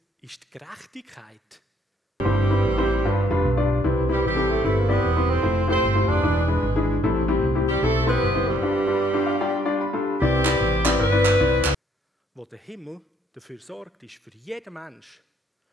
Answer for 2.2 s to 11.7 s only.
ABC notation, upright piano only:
X:1
M:4/4
L:1/16
Q:"Swing" 1/4=151
K:C
V:1 name="Upright piano"
[G,CEc] z [G,CEB]2 z [G,CEc]2 z [G,DFB] z [G,DFB]2 z [G,DFd]2 z | [G,CEB] z [G,CEB]2 z [G,CEA]2 z [G,CEB] z [G,CEd]2 z [G,CEc]2 z | [A,EFc] z [A,EFG]2 z [A,EFG]2 z [^G,DEB] z [G,DEB]2 z [G,DE^G]2 z | [G,CEA] z [G,CEG]2 z [G,CEG]2 z [G,CEA] z [G,CEc]2 z [G,CEc]2 z |
[G,DFB] z [G,DFB]2 z [G,DFG]2 z [G,DFd] z [G,DFd]2 z [G,DFA]2 z | [CEBd] z [CEBd]3 z [CEBd]2 z [CEBd]2 z [CEBd]3 z |]
V:2 name="Upright piano" clef=bass
G,,6 z2 G,,6 z2 | C,6 z8 z2 | z8 E,6 z2 | A,,6 z8 z2 |
G,,6 f2 g4 b4 | C,6 z8 z2 |]